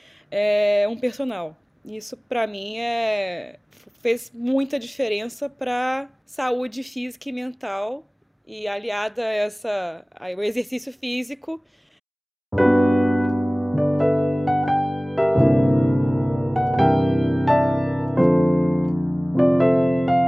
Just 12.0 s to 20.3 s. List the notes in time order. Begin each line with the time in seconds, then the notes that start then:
12.52 G2 G3
12.58 D4 F#4 B4
12.64 B3
13.74 D3
13.78 D5
14.00 A4 B4 E5
14.47 F#5
14.63 F#5
14.68 G5
15.18 G4 A#4 E5
15.35 C2 G2 D3 C4
15.39 A#3 E4
16.56 F#5
16.74 G2 C3 F#5
16.79 E3 G3 D4 A#4 E5 G5
17.47 D5 E5 A5
18.17 F2 D3 F3 A3 A4 C5
19.34 C3 C4 F4
19.39 D5
19.60 A4 C5 E5
20.08 F5